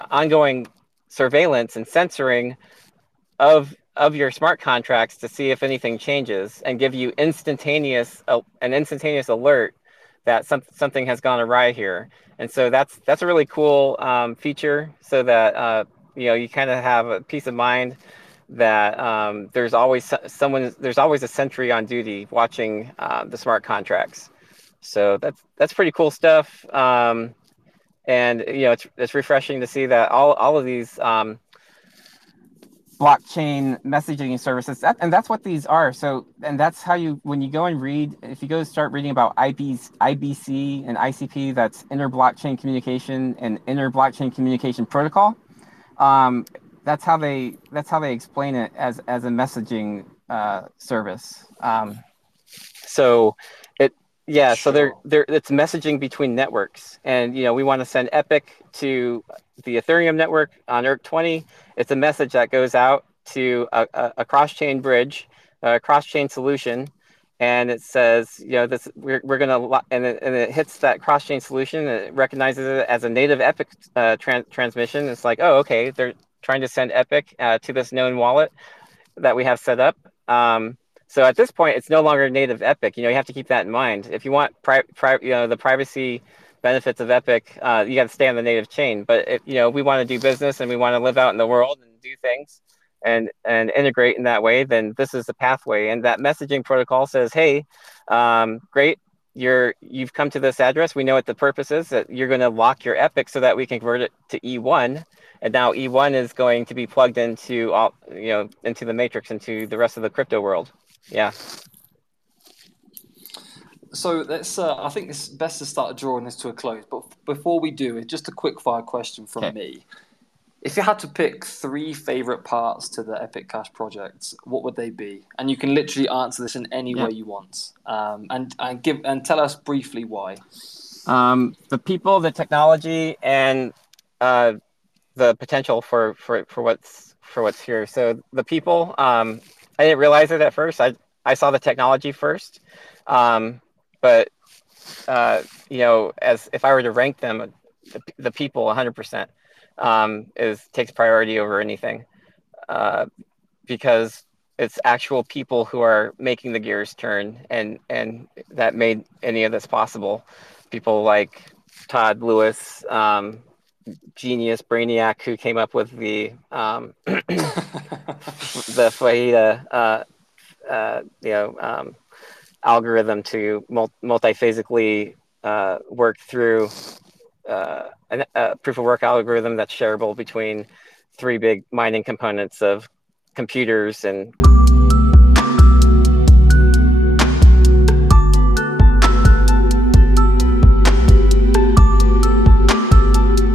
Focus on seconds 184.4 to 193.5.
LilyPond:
<<
  \new Staff \with { instrumentName = "Synth bell" } { \time 4/4 \key g \lydian \tempo 4 = 131 d'''4 e'''4 d'''8 e'''8 r4 | r8 fis'''2~ fis'''8 r4 | d'''4 fis'''4 e'''8 fis'''8 r4 | r8 e'''2~ e'''8 r4 |
d'''4 e'''4 d'''8 e'''8 r4 | }
  \new Staff \with { instrumentName = "Harp" } { \time 4/4 \key g \lydian r1 | r1 | a''8 b'8 a'8 a''8 b'8 a'8 a''4 | a'8 a''8 b'4. b'4 a''8 |
a''8 b'8 a'8 a''8 b'8 a'8 a''4 | }
  \new Staff \with { instrumentName = "Ambient pad" } { \time 4/4 \key g \lydian <d a b fis'>1~ | <d a b fis'>1 | <a b fis' g'>1~ | <a b fis' g'>1~ |
<a b fis' g'>1 | }
  \new Staff \with { instrumentName = "808-style bass" } { \clef bass \time 4/4 \key g \lydian b,,4. b,,8 r8 b,,4. | b,,2~ b,,8 b,,4. | g,,4 r8 g,,4 g,,4. | g,,4 b,,16 g,,16 g,,8. b,,16 g,,4. |
g,,4. g,,8 r8 g,,4. | }
  \new DrumStaff \with { instrumentName = "Drums" } \drummode { \time 4/4 <hh bd>8 hh8 hh8 bd8 <hc hh>8 <hh bd>8 hh8 hh8 | <hh bd>8 hh8 hh4 <hc hh>8 <hh bd>8 hh8 <hh ss>8 | <hh bd>8 hh8 hh8 bd8 <hc hh>8 <hh bd>8 hh8 hh8 | <hh bd>8 hh8 hh8 bd8 <hc hh>8 <hh bd>8 hh8 <hh ss>8 |
<hh bd>8 hh8 hh8 bd8 <hc hh>8 <hh bd>8 hh8 hh8 | }
>>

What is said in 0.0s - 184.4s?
ongoing surveillance and censoring of of your smart contracts to see if anything changes and give you instantaneous uh, an instantaneous alert that some, something has gone awry here. And so that's that's a really cool um, feature so that uh, you know you kind of have a peace of mind that um, there's always someone there's always a sentry on duty watching uh, the smart contracts. So that's that's pretty cool stuff. Um, and you know it's, it's refreshing to see that all, all of these um, blockchain messaging services that, and that's what these are. So and that's how you when you go and read if you go start reading about IBC, ibc and icp that's inter blockchain communication and inter blockchain communication protocol um, that's how they that's how they explain it as as a messaging uh, service um, so it yeah so they're they're it's messaging between networks and you know we want to send epic to the Ethereum network on ERC20. It's a message that goes out to a, a, a cross-chain bridge, a cross-chain solution, and it says, you know, this we're, we're gonna and it, and it hits that cross-chain solution. And it recognizes it as a native Epic uh, tra- transmission. It's like, oh, okay, they're trying to send Epic uh, to this known wallet that we have set up. Um, so at this point, it's no longer native Epic. You know, you have to keep that in mind. If you want, pri- pri- you know, the privacy benefits of Epic, uh, you got to stay on the native chain. But if you know we want to do business and we want to live out in the world and do things and and integrate in that way, then this is the pathway. And that messaging protocol says, hey, um, great, you're you've come to this address. We know what the purpose is. That you're going to lock your Epic so that we can convert it to E1. And now E1 is going to be plugged into all you know into the matrix into the rest of the crypto world. Yeah so let's. Uh, I think it's best to start drawing this to a close. But before we do, just a quick fire question from okay. me. If you had to pick three favorite parts to the Epic Cash project, what would they be? And you can literally answer this in any yeah. way you want. Um, and and give and tell us briefly why. Um, the people, the technology, and uh, the potential for, for, for what's for what's here. So the people, um, I didn't realize it at first. I I saw the technology first. Um, but uh, you know, as if I were to rank them, the, the people 100% um, is takes priority over anything uh, because it's actual people who are making the gears turn, and and that made any of this possible. People like Todd Lewis, um, genius brainiac, who came up with the um, the FAIDA, uh, uh, you know um, algorithm to multiphasically uh, work through uh, a, a proof of work algorithm that's shareable between three big mining components of computers and